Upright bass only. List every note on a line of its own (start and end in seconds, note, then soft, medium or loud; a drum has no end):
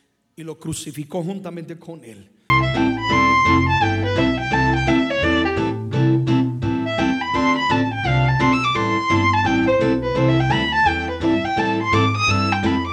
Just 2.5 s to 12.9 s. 2.50 2.72 C2 medium
2.74 3.08 A1 medium
3.09 3.43 E1 medium
3.45 3.79 F1 medium
3.80 4.14 G1 medium
4.15 4.49 B1 medium
4.51 4.85 C2 medium
4.86 5.20 D2 medium
5.21 5.55 E2 medium
5.56 5.91 A2 loud
5.91 6.26 C3 medium
6.26 6.61 B2 medium
6.62 6.97 A2 medium
6.98 7.32 E2 medium
7.33 7.68 D2 medium
7.69 8.03 A1 medium
8.03 8.38 C2 medium
8.40 8.74 B1 medium
8.75 8.95 A1 medium
8.97 muted upright bass stroke soft
9.10 9.43 G1 medium
9.44 9.79 A1 medium
9.79 10.14 B1 medium
10.15 10.49 C2 medium
10.50 10.84 D2 medium
10.85 11.20 E2 medium
11.20 11.41 G2 medium
11.43 muted upright bass stroke soft
11.56 11.90 A2 medium
11.91 12.26 G#2 medium
12.27 12.61 G2 medium
12.63 12.93 F2 medium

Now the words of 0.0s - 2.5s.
y lo crucificó juntamente con Él.